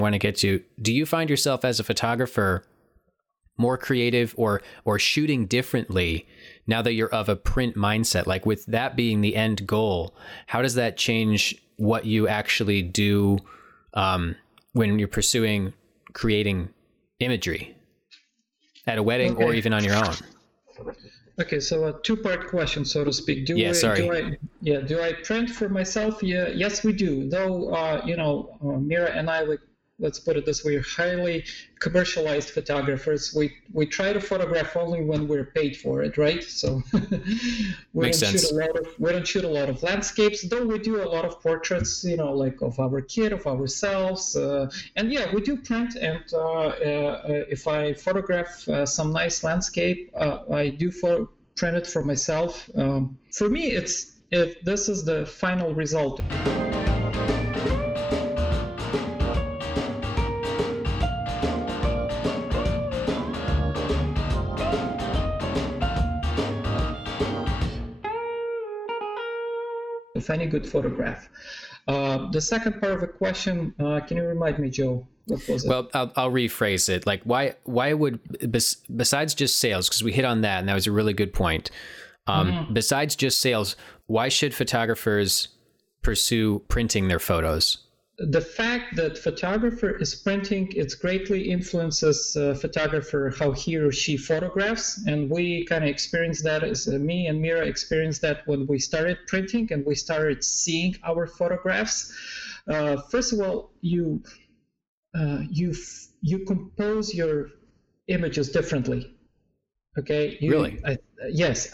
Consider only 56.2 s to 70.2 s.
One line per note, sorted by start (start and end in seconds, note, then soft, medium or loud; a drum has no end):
56.30 56.42 F1 medium
56.30 56.54 F2 medium
56.30 56.54 D#3 medium
56.30 56.54 A3 loud
56.30 56.53 C4 loud
56.30 56.33 E5 medium
56.30 snare soft
56.30 ride medium
56.36 56.48 F5 loud
56.45 56.66 A#1 medium
56.45 57.09 G3 medium
56.45 57.09 A3 medium
56.45 57.09 C4 medium
56.45 57.09 D#4 medium
56.45 56.74 C5 loud
56.45 snare loud
56.45 ride medium
56.72 56.83 A#1 medium
56.72 56.96 F2 medium
56.72 56.95 D#3 medium
56.72 56.95 A3 medium
56.72 56.95 C4 medium
56.72 56.88 D5 loud
56.72 ride medium
56.86 57.07 A1 loud
56.86 57.14 F5 medium
56.86 kick loud
56.86 snare soft
56.86 ride medium
57.13 57.24 A1 medium
57.13 57.37 F2 medium
57.13 57.36 D#3 medium
57.13 57.26 G3 medium
57.13 57.27 A3 medium
57.13 57.36 A3 medium
57.13 57.36 C4 loud
57.13 57.27 C4 medium
57.13 57.27 D#4 medium
57.13 57.29 C5 loud
57.13 ride medium
57.27 57.48 A1 medium
57.27 57.55 D5 loud
57.27 snare loud
57.27 ride loud
57.54 57.66 A1 loud
57.54 57.69 F2 medium
57.54 57.69 D#3 medium
57.54 57.69 A3 medium
57.54 57.69 C4 medium
57.54 57.69 A#4 loud
57.54 snare medium
57.65 snare loud
57.69 57.90 A#1 loud
57.69 59.37 D5 medium
57.69 kick loud
57.69 closed hi-hat medium
57.95 58.07 A#1 medium
57.95 58.19 A#2 medium
57.95 58.19 F3 medium
57.95 58.19 G#3 medium
57.95 58.18 D4 medium
57.95 closed hi-hat medium
58.10 58.31 D#2 medium
58.10 snare loud
58.10 closed hi-hat medium
58.37 58.48 D#2 medium
58.37 58.60 A#2 medium
58.37 58.60 F3 medium
58.37 58.60 G#3 medium
58.37 58.60 D4 medium
58.37 58.79 F4 medium
58.37 closed hi-hat medium
58.52 58.73 A#1 medium
58.52 kick medium
58.52 snare soft
58.52 closed hi-hat medium
58.78 58.89 A#1 medium
58.78 59.01 A#2 medium
58.78 59.01 F3 medium
58.78 59.01 G#3 medium
58.78 59.01 D4 medium
58.78 58.95 A#4 medium
58.78 snare soft
58.78 closed hi-hat medium
58.92 59.13 F2 medium
58.92 59.27 G#4 medium
58.92 snare loud
58.92 closed hi-hat medium
59.20 59.31 F2 medium
59.20 59.35 A#2 medium
59.20 59.35 F3 medium
59.20 59.33 G3 medium
59.20 59.34 G#3 medium
59.20 59.33 A#3 medium
59.20 59.33 C#4 medium
59.20 59.34 D4 medium
59.20 59.33 D#4 medium
59.20 59.33 F4 medium
59.20 kick medium
59.20 closed hi-hat medium
59.34 59.55 D#2 medium
59.34 60.17 C#5 medium
59.34 kick loud
59.34 closed hi-hat medium
59.61 59.72 D#2 medium
59.61 59.84 D#3 medium
59.61 59.84 A#3 medium
59.61 59.84 C#4 medium
59.61 59.84 G4 loud
59.61 closed hi-hat medium
59.76 59.96 G#2 medium
59.76 snare loud
59.76 closed hi-hat medium
60.03 60.14 G#2 medium
60.03 60.26 D#3 medium
60.03 60.26 A#3 medium
60.03 60.25 C#4 medium
60.03 60.25 G4 medium
60.03 closed hi-hat medium
60.17 60.38 G2 medium
60.17 60.82 A#4 medium
60.17 kick loud
60.17 snare soft
60.17 closed hi-hat medium
60.43 60.55 G2 medium
60.43 60.67 D#3 medium
60.43 60.67 A#3 medium
60.43 60.66 C#4 medium
60.43 60.66 G4 medium
60.43 snare soft
60.43 closed hi-hat medium
60.58 60.79 G2 medium
60.58 snare loud
60.58 closed hi-hat medium
60.85 60.97 G2 medium
60.85 61.00 D#3 medium
60.85 61.00 A#3 medium
60.85 61.00 C#4 medium
60.85 61.00 G4 medium
60.85 kick medium
60.85 closed hi-hat medium
61.00 61.21 A#1 loud
61.00 61.85 F5 loud
61.00 kick loud
61.00 closed hi-hat medium
61.26 61.38 A#1 medium
61.26 61.50 A#2 medium
61.26 61.50 F3 medium
61.26 61.49 G#3 medium
61.26 61.49 D4 loud
61.26 closed hi-hat medium
61.41 61.62 D#2 medium
61.41 62.05 G#3 medium
61.41 62.05 A#3 medium
61.41 62.05 C4 medium
61.41 62.05 D4 medium
61.41 62.05 F4 medium
61.41 snare loud
61.41 closed hi-hat medium
61.68 61.79 D#2 medium
61.68 61.91 A#2 medium
61.68 61.91 F3 medium
61.68 61.90 G#3 medium
61.68 61.90 D4 medium
61.68 closed hi-hat medium
61.83 62.04 A#1 medium
61.83 62.26 D5 loud
61.83 kick loud
61.83 closed hi-hat medium
62.10 62.21 A#1 medium
62.10 62.33 A#2 medium
62.10 62.33 F3 medium
62.10 62.32 G#3 loud
62.10 62.32 D4 medium
62.10 closed hi-hat medium
62.23 62.44 F2 medium
62.23 62.54 C#5 medium
62.23 snare loud
62.23 closed hi-hat medium
62.51 62.62 F2 medium
62.51 62.74 A#2 medium
62.51 62.74 F3 medium
62.51 62.73 G#3 medium
62.51 62.64 G#3 medium
62.51 62.65 A#3 medium
62.51 62.65 C4 medium
62.51 62.73 D4 medium
62.51 62.65 D4 medium
62.51 62.65 F4 medium
62.51 62.93 D5 medium
62.51 kick medium
62.51 closed hi-hat medium
62.65 62.86 A#1 loud
62.65 kick loud
62.65 closed hi-hat medium
62.92 63.03 A#1 medium
62.92 63.15 A#2 medium
62.92 63.15 F3 medium
62.92 63.15 G#3 medium
62.92 63.15 D4 medium
62.92 63.05 C5 medium
62.92 closed hi-hat medium
63.07 63.27 D#2 medium
63.07 63.32 G3 medium
63.07 63.32 A3 soft
63.07 63.32 B3 soft
63.07 63.32 C#4 medium
63.07 63.32 E4 medium
63.07 63.21 F5 medium
63.07 snare loud
63.07 closed hi-hat medium
63.22 64.06 C#5 medium
63.34 63.45 D#2 medium
63.34 63.57 A#2 medium
63.34 63.56 F3 medium
63.34 63.56 G#3 medium
63.34 63.71 G#3 medium
63.34 63.71 A#3 medium
63.34 63.56 D4 medium
63.34 63.71 D4 medium
63.34 63.71 F4 medium
63.34 closed hi-hat medium
63.48 63.69 D2 medium
63.48 kick loud
63.48 closed hi-hat medium
63.75 63.86 D2 medium
63.75 63.98 A#2 medium
63.75 63.98 F3 medium
63.75 63.88 G#3 medium
63.75 63.98 G#3 medium
63.75 63.88 A#3 medium
63.75 63.88 C4 medium
63.75 63.98 D4 medium
63.75 63.88 D4 medium
63.75 63.89 G4 medium
63.75 snare soft
63.75 closed hi-hat medium
63.89 64.11 D2 medium
63.89 snare loud
63.89 closed hi-hat medium
64.05 64.20 G#4 medium
64.16 64.27 D2 medium
64.16 64.31 A#2 medium
64.16 64.31 F3 medium
64.16 64.31 G#3 medium
64.16 64.31 D4 medium
64.16 64.40 D#4 medium
64.16 kick medium
64.16 closed hi-hat medium
64.30 64.52 F1 loud
64.30 64.94 G3 medium
64.30 64.94 A3 medium
64.30 64.95 C4 medium
64.30 64.95 D#4 medium
64.30 64.95 F4 medium
64.30 kick loud
64.30 closed hi-hat medium
64.57 64.69 F1 medium
64.57 64.81 F2 medium
64.57 64.81 D#3 medium
64.57 64.80 A3 medium
64.57 64.80 C4 medium
64.57 65.15 F5 loud
64.57 snare soft
64.57 closed hi-hat medium
64.72 64.93 A#1 medium
64.72 snare loud
64.72 closed hi-hat medium
64.99 65.10 A#1 medium
64.99 65.22 F2 medium
64.99 65.22 D#3 medium
64.99 65.13 G3 medium
64.99 65.22 A3 medium
64.99 65.13 A3 medium
64.99 65.22 C4 medium
64.99 65.13 C4 medium
64.99 65.13 D#4 medium
64.99 65.13 G4 medium
64.99 closed hi-hat medium
65.13 65.35 F1 medium
65.13 65.43 D#5 loud
65.13 kick loud
65.13 snare soft
65.13 closed hi-hat medium
65.40 65.51 F1 medium
65.40 65.63 F2 medium
65.40 65.63 D#3 medium
65.40 65.54 G3 medium
65.40 65.63 A3 medium
65.40 65.54 A3 medium
65.40 65.63 C4 loud
65.40 65.54 C4 medium
65.40 65.54 D#4 medium
65.40 65.54 F4 medium
65.40 65.82 C#5 medium
65.40 closed hi-hat medium
65.54 65.75 C2 medium
65.54 snare loud
65.54 closed hi-hat medium
65.81 65.96 F2 medium
65.81 65.93 F2 medium
65.81 65.96 D#3 medium
65.81 65.96 A3 medium
65.81 65.96 C4 medium
65.81 66.21 F5 medium
65.81 kick medium
65.81 closed hi-hat medium
65.96 66.17 D#2 medium
65.96 kick loud
65.96 closed hi-hat medium
66.22 66.34 D#2 medium
66.22 66.47 D#3 medium
66.22 66.46 A#3 medium
66.22 66.46 C#4 medium
66.22 66.40 F4 medium
66.22 66.46 G4 medium
66.22 closed hi-hat medium
66.37 66.58 G#2 medium
66.37 66.53 A#4 medium
66.37 snare loud
66.37 closed hi-hat medium
66.52 66.67 C#5 medium
66.64 66.76 G#2 medium
66.64 66.88 D#3 medium
66.64 66.78 G3 medium
66.64 66.78 A#3 medium
66.64 66.88 A#3 medium
66.64 66.87 C#4 medium
66.64 66.78 C#4 medium
66.64 66.79 D#4 medium
66.64 66.79 F4 medium
66.64 66.87 G4 medium
66.64 66.95 D#5 medium
66.64 closed hi-hat medium
66.78 67.00 G2 medium
66.78 kick loud
66.78 snare soft
66.78 closed hi-hat medium
66.94 67.20 F5 medium
67.06 67.17 G2 medium
67.06 67.29 D#3 medium
67.06 67.29 A#3 medium
67.06 67.29 C#4 medium
67.06 67.29 G4 medium
67.06 snare soft
67.06 closed hi-hat medium
67.20 67.41 G2 medium
67.20 67.46 G3 medium
67.20 67.46 A#3 medium
67.20 67.46 C#4 medium
67.20 67.46 D#4 medium
67.20 67.46 F4 medium
67.20 67.54 G5 loud
67.20 snare loud
67.20 closed hi-hat medium
67.47 67.58 G2 medium
67.47 67.62 D#3 medium
67.47 67.62 A#3 medium
67.47 67.62 C#4 medium
67.47 67.61 G4 medium
67.47 kick medium
67.47 closed hi-hat medium
67.61 67.82 A#1 loud
67.61 kick loud
67.61 closed hi-hat medium
67.61 crash medium
68.04 68.65 A#4 loud
68.65 68.84 G#4 loud
68.89 69.01 A#4 medium
69.01 69.17 G#4 medium
69.17 69.95 A#4 medium